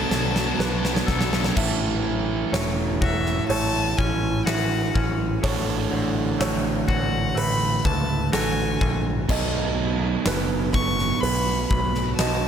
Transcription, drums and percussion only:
0.11 snare loud
0.36 snare loud
0.60 snare loud
0.85 snare loud
0.96 snare loud
1.08 kick medium
1.08 snare loud
1.21 snare loud
1.33 snare loud
1.44 snare loud
1.57 kick loud
1.57 crash loud
2.54 snare loud
2.54 open hi-hat medium
3.02 kick loud
3.26 snare soft
3.50 open hi-hat medium
3.99 kick medium
4.47 snare loud
4.47 open hi-hat medium
4.95 kick medium
5.44 kick loud
5.44 open hi-hat medium
6.41 snare loud
6.41 open hi-hat medium
6.88 kick loud
7.37 open hi-hat medium
7.85 kick medium
8.33 snare loud
8.33 open hi-hat medium
8.81 kick medium
9.29 kick loud
9.29 crash loud
10.26 snare loud
10.26 open hi-hat medium
10.74 kick medium
10.99 snare soft
11.23 open hi-hat medium
11.71 kick medium
11.95 snare soft
12.19 snare loud
12.19 open hi-hat medium

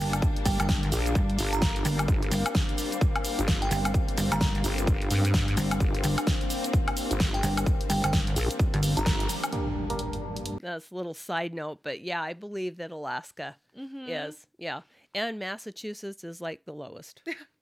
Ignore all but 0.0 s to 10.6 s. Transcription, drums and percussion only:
0.13 closed hi-hat medium
0.13 cabasa soft
0.13 high woodblock medium
0.22 kick loud
0.22 cabasa soft
0.36 closed hi-hat medium
0.46 kick medium
0.46 open hi-hat loud
0.46 cabasa medium
0.60 closed hi-hat medium
0.60 cabasa soft
0.60 high woodblock medium
0.69 kick loud
0.69 snare loud
0.69 cabasa soft
0.83 closed hi-hat soft
0.92 open hi-hat loud
0.92 cabasa medium
1.06 closed hi-hat medium
1.06 cabasa soft
1.15 kick loud
1.15 cabasa soft
1.30 closed hi-hat soft
1.39 open hi-hat loud
1.39 cabasa medium
1.53 closed hi-hat medium
1.53 cabasa soft
1.62 kick loud
1.62 snare loud
1.62 cabasa soft
1.76 closed hi-hat soft
1.85 open hi-hat loud
1.85 cabasa medium
1.99 closed hi-hat medium
1.99 cabasa soft
1.99 high woodblock medium
2.08 kick loud
2.08 cabasa soft
2.23 closed hi-hat medium
2.32 open hi-hat loud
2.32 cabasa medium
2.46 closed hi-hat medium
2.46 cabasa soft
2.46 high woodblock medium
2.55 kick loud
2.55 snare loud
2.55 cabasa soft
2.69 closed hi-hat soft
2.78 open hi-hat loud
2.78 cabasa medium
2.92 closed hi-hat medium
2.92 cabasa soft
3.01 kick loud
3.01 cabasa soft
3.16 closed hi-hat soft
3.16 high woodblock medium
3.25 open hi-hat loud
3.25 cabasa medium
3.39 closed hi-hat medium
3.39 cabasa soft
3.48 kick loud
3.48 snare loud
3.48 cabasa soft
3.62 closed hi-hat medium
3.71 open hi-hat medium
3.71 cabasa medium
3.85 closed hi-hat medium
3.85 cabasa soft
3.85 high woodblock medium
3.94 kick loud
3.94 cabasa soft
4.09 closed hi-hat medium
4.18 open hi-hat loud
4.18 cabasa medium
4.32 closed hi-hat medium
4.32 cabasa soft
4.32 high woodblock medium
4.41 kick loud
4.41 snare loud
4.41 cabasa soft
4.55 closed hi-hat soft
4.64 open hi-hat medium
4.64 cabasa medium
4.78 closed hi-hat medium
4.78 cabasa soft
4.87 kick loud
4.87 cabasa soft
5.02 closed hi-hat soft
5.11 open hi-hat loud
5.11 cabasa medium
5.25 closed hi-hat medium
5.25 cabasa soft
5.34 kick loud
5.34 snare loud
5.34 cabasa soft
5.48 closed hi-hat medium
5.57 open hi-hat medium
5.57 cabasa medium
5.71 closed hi-hat medium
5.71 cabasa soft
5.71 high woodblock medium
5.80 kick loud
5.80 cabasa soft
5.95 closed hi-hat medium
6.04 open hi-hat loud
6.04 cabasa medium
6.18 closed hi-hat medium
6.18 cabasa soft
6.18 high woodblock medium
6.27 kick loud
6.27 snare loud
6.27 cabasa soft
6.41 closed hi-hat soft
6.50 open hi-hat medium
6.50 cabasa medium
6.64 closed hi-hat medium
6.64 cabasa soft
6.73 kick loud
6.73 cabasa soft
6.88 closed hi-hat soft
6.88 high woodblock medium
6.97 open hi-hat loud
6.97 cabasa medium
7.11 closed hi-hat medium
7.11 cabasa soft
7.20 kick loud
7.20 snare loud
7.20 cabasa soft
7.34 closed hi-hat medium
7.43 open hi-hat medium
7.43 cabasa medium
7.57 closed hi-hat medium
7.57 cabasa soft
7.57 high woodblock medium
7.66 kick loud
7.66 cabasa soft
7.81 closed hi-hat medium
7.90 open hi-hat loud
7.90 cabasa medium
8.04 closed hi-hat medium
8.04 cabasa soft
8.04 high woodblock medium
8.13 kick loud
8.13 snare loud
8.13 cabasa soft
8.27 closed hi-hat soft
8.36 open hi-hat medium
8.36 cabasa medium
8.51 closed hi-hat medium
8.51 cabasa soft
8.59 kick loud
8.59 cabasa soft
8.74 closed hi-hat soft
8.83 open hi-hat loud
8.83 cabasa medium
8.97 closed hi-hat medium
8.97 cabasa soft
9.06 kick loud
9.06 snare loud
9.06 cabasa soft
9.20 closed hi-hat medium
9.29 open hi-hat medium
9.29 cabasa medium
9.44 closed hi-hat medium
9.44 cabasa soft
9.44 high woodblock medium
9.53 closed hi-hat medium
9.90 closed hi-hat soft
9.99 closed hi-hat medium
10.13 closed hi-hat soft
10.37 closed hi-hat medium
10.46 closed hi-hat medium

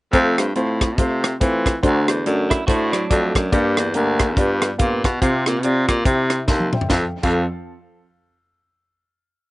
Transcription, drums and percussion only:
0.13 kick medium
0.13 closed hi-hat medium
0.38 cross-stick loud
0.38 closed hi-hat medium
0.55 closed hi-hat medium
0.81 kick medium
0.81 cross-stick loud
0.81 closed hi-hat medium
0.98 kick loud
0.98 closed hi-hat medium
1.24 cross-stick medium
1.24 closed hi-hat medium
1.41 kick medium
1.41 closed hi-hat medium
1.66 kick medium
1.66 cross-stick medium
1.66 closed hi-hat medium
1.83 kick medium
1.83 closed hi-hat medium
2.08 cross-stick loud
2.08 closed hi-hat medium
2.26 closed hi-hat medium
2.51 kick medium
2.51 cross-stick medium
2.51 closed hi-hat medium
2.68 kick loud
2.68 closed hi-hat medium
2.93 cross-stick medium
2.93 closed hi-hat medium
3.11 kick medium
3.11 closed hi-hat medium
3.35 kick medium
3.35 cross-stick loud
3.35 closed hi-hat medium
3.53 kick loud
3.53 closed hi-hat medium
3.77 cross-stick loud
3.77 closed hi-hat medium
3.94 closed hi-hat medium
4.19 kick medium
4.19 cross-stick loud
4.19 closed hi-hat medium
4.37 kick medium
4.37 closed hi-hat medium
4.62 cross-stick medium
4.62 closed hi-hat medium
4.79 kick loud
4.79 closed hi-hat medium
5.04 kick medium
5.04 cross-stick medium
5.04 closed hi-hat medium
5.22 kick medium
5.22 closed hi-hat medium
5.46 cross-stick loud
5.46 closed hi-hat medium
5.63 closed hi-hat medium
5.88 kick medium
5.88 cross-stick medium
5.88 closed hi-hat medium
6.05 kick loud
6.05 closed hi-hat medium
6.30 cross-stick medium
6.30 closed hi-hat medium
6.48 kick loud
6.48 snare medium
6.60 high tom soft
6.73 mid tom medium
6.81 floor tom medium
6.90 kick medium
6.90 snare medium
7.23 kick medium
7.23 crash medium

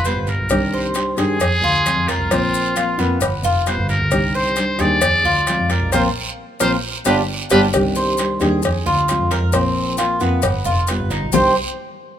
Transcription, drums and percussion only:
0.05 short guiro medium
0.05 maracas medium
0.27 short guiro medium
0.27 maracas soft
0.49 cowbell loud
0.49 long guiro medium
0.49 maracas medium
0.94 cowbell medium
0.94 short guiro medium
0.94 maracas medium
1.17 cowbell medium
1.17 short guiro medium
1.17 maracas soft
1.40 cowbell loud
1.40 long guiro medium
1.40 maracas medium
1.86 cowbell medium
1.86 short guiro medium
1.86 maracas medium
2.08 cowbell medium
2.08 short guiro medium
2.08 maracas soft
2.31 cowbell loud
2.31 long guiro medium
2.31 maracas medium
2.54 maracas medium
2.76 cowbell medium
2.76 short guiro medium
2.76 maracas medium
2.99 short guiro medium
2.99 maracas soft
3.21 cowbell loud
3.21 long guiro medium
3.21 maracas medium
3.44 maracas medium
3.66 cowbell medium
3.66 short guiro medium
3.66 maracas medium
3.89 short guiro medium
3.89 maracas soft
4.11 cowbell loud
4.11 long guiro medium
4.11 maracas medium
4.56 cowbell medium
4.56 short guiro medium
4.56 maracas medium
4.79 cowbell medium
4.79 short guiro medium
4.79 maracas soft
5.01 cowbell loud
5.01 long guiro medium
5.01 maracas medium
5.47 cowbell medium
5.47 short guiro medium
5.47 maracas medium
5.70 cowbell medium
5.70 short guiro medium
5.70 maracas soft
5.92 cowbell medium
5.92 long guiro loud
5.92 maracas loud
6.60 cowbell loud
6.60 long guiro medium
6.60 maracas loud
7.05 cowbell loud
7.05 long guiro loud
7.05 maracas medium
7.50 cowbell loud
7.50 long guiro loud
7.50 maracas loud
7.73 cowbell loud
7.73 long guiro medium
7.73 maracas medium
7.95 maracas medium
8.17 cowbell medium
8.17 short guiro medium
8.17 maracas medium
8.40 cowbell medium
8.40 short guiro medium
8.40 maracas soft
8.62 cowbell loud
8.62 long guiro medium
8.62 maracas medium
9.08 cowbell medium
9.08 short guiro medium
9.08 maracas medium
9.31 cowbell medium
9.31 short guiro medium
9.31 maracas soft
9.52 cowbell loud
9.52 long guiro medium
9.52 maracas medium
9.97 cowbell medium
9.97 short guiro medium
9.97 maracas medium
10.20 short guiro medium
10.20 maracas soft
10.42 cowbell loud
10.42 long guiro medium
10.42 maracas medium
10.65 maracas medium
10.87 cowbell medium
10.87 short guiro medium
10.87 maracas medium
11.10 short guiro medium
11.10 maracas soft
11.32 low bongo loud
11.32 long guiro loud
11.32 maracas loud

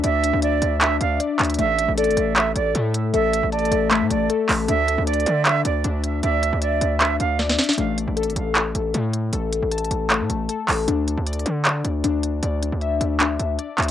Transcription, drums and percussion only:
0.04 closed hi-hat medium
0.24 closed hi-hat medium
0.42 closed hi-hat medium
0.62 closed hi-hat medium
0.81 clap loud
0.81 closed hi-hat medium
1.01 closed hi-hat medium
1.20 closed hi-hat medium
1.39 clap medium
1.39 closed hi-hat soft
1.39 open hi-hat medium
1.45 closed hi-hat medium
1.50 closed hi-hat medium
1.54 closed hi-hat medium
1.59 closed hi-hat medium
1.79 closed hi-hat medium
1.97 closed hi-hat medium
2.04 closed hi-hat medium
2.10 closed hi-hat soft
2.17 closed hi-hat medium
2.36 clap loud
2.36 closed hi-hat medium
2.56 closed hi-hat medium
2.75 closed hi-hat medium
2.94 closed hi-hat medium
3.14 closed hi-hat medium
3.33 closed hi-hat medium
3.52 closed hi-hat medium
3.59 closed hi-hat medium
3.65 closed hi-hat soft
3.72 closed hi-hat medium
3.91 clap loud
3.91 closed hi-hat medium
4.10 closed hi-hat medium
4.30 closed hi-hat medium
4.49 clap medium
4.49 open hi-hat medium
4.68 closed hi-hat medium
4.88 closed hi-hat medium
5.07 closed hi-hat medium
5.14 closed hi-hat medium
5.20 closed hi-hat soft
5.26 closed hi-hat medium
5.46 clap loud
5.46 closed hi-hat medium
5.65 closed hi-hat medium
5.84 closed hi-hat medium
6.04 closed hi-hat medium
6.23 closed hi-hat medium
6.43 closed hi-hat medium
6.62 closed hi-hat medium
6.81 closed hi-hat medium
7.01 clap loud
7.01 closed hi-hat medium
7.20 closed hi-hat medium
7.39 snare medium
7.39 closed hi-hat medium
7.50 snare medium
7.59 snare medium
7.59 closed hi-hat soft
7.59 open hi-hat medium
7.64 closed hi-hat medium
7.69 snare loud
7.69 closed hi-hat medium
7.73 closed hi-hat medium
7.78 closed hi-hat medium
7.98 closed hi-hat medium
8.17 closed hi-hat medium
8.23 closed hi-hat medium
8.30 closed hi-hat soft
8.36 closed hi-hat medium
8.55 clap loud
8.55 closed hi-hat medium
8.75 closed hi-hat medium
8.94 closed hi-hat medium
9.13 closed hi-hat medium
9.33 closed hi-hat medium
9.53 closed hi-hat medium
9.72 closed hi-hat medium
9.78 closed hi-hat medium
9.85 closed hi-hat soft
9.91 closed hi-hat medium
10.10 clap loud
10.10 closed hi-hat medium
10.30 closed hi-hat medium
10.49 closed hi-hat medium
10.68 clap medium
10.68 open hi-hat medium
10.88 closed hi-hat medium
11.08 closed hi-hat medium
11.26 closed hi-hat medium
11.33 closed hi-hat medium
11.39 closed hi-hat soft
11.46 closed hi-hat medium
11.65 clap loud
11.65 closed hi-hat medium
11.85 closed hi-hat medium
12.04 closed hi-hat medium
12.23 closed hi-hat medium
12.43 closed hi-hat medium
12.62 closed hi-hat medium
12.81 closed hi-hat medium
13.01 closed hi-hat medium
13.20 clap loud
13.20 closed hi-hat medium
13.39 closed hi-hat medium
13.59 closed hi-hat medium
13.78 clap medium
13.78 closed hi-hat soft
13.78 open hi-hat medium
13.83 closed hi-hat medium

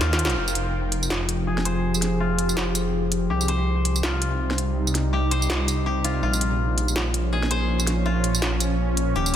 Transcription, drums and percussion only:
0.01 snare medium
0.13 snare medium
0.19 closed hi-hat medium
0.25 snare loud
0.30 closed hi-hat soft
0.48 tambourine medium
0.55 closed hi-hat medium
0.92 closed hi-hat medium
1.03 tambourine medium
1.10 snare loud
1.29 closed hi-hat medium
1.58 snare soft
1.65 closed hi-hat medium
1.94 tambourine medium
2.02 snare soft
2.02 closed hi-hat medium
2.39 closed hi-hat medium
2.49 tambourine medium
2.57 snare loud
2.75 closed hi-hat medium
2.75 tambourine medium
3.12 closed hi-hat medium
3.41 tambourine medium
3.48 closed hi-hat medium
3.85 closed hi-hat medium
3.96 tambourine medium
4.03 snare loud
4.22 closed hi-hat medium
4.51 snare soft
4.58 closed hi-hat medium
4.87 tambourine medium
4.95 snare soft
4.95 closed hi-hat medium
5.31 closed hi-hat medium
5.42 tambourine medium
5.50 snare loud
5.68 closed hi-hat medium
5.68 tambourine medium
6.05 closed hi-hat medium
6.33 tambourine medium
6.41 closed hi-hat medium
6.78 closed hi-hat medium
6.88 tambourine medium
6.96 snare loud
7.14 closed hi-hat medium
7.43 snare soft
7.51 closed hi-hat medium
7.80 tambourine medium
7.87 snare soft
7.87 closed hi-hat medium
8.24 closed hi-hat medium
8.35 tambourine medium
8.42 snare loud
8.60 closed hi-hat medium
8.60 tambourine medium
8.97 closed hi-hat medium
9.26 tambourine medium

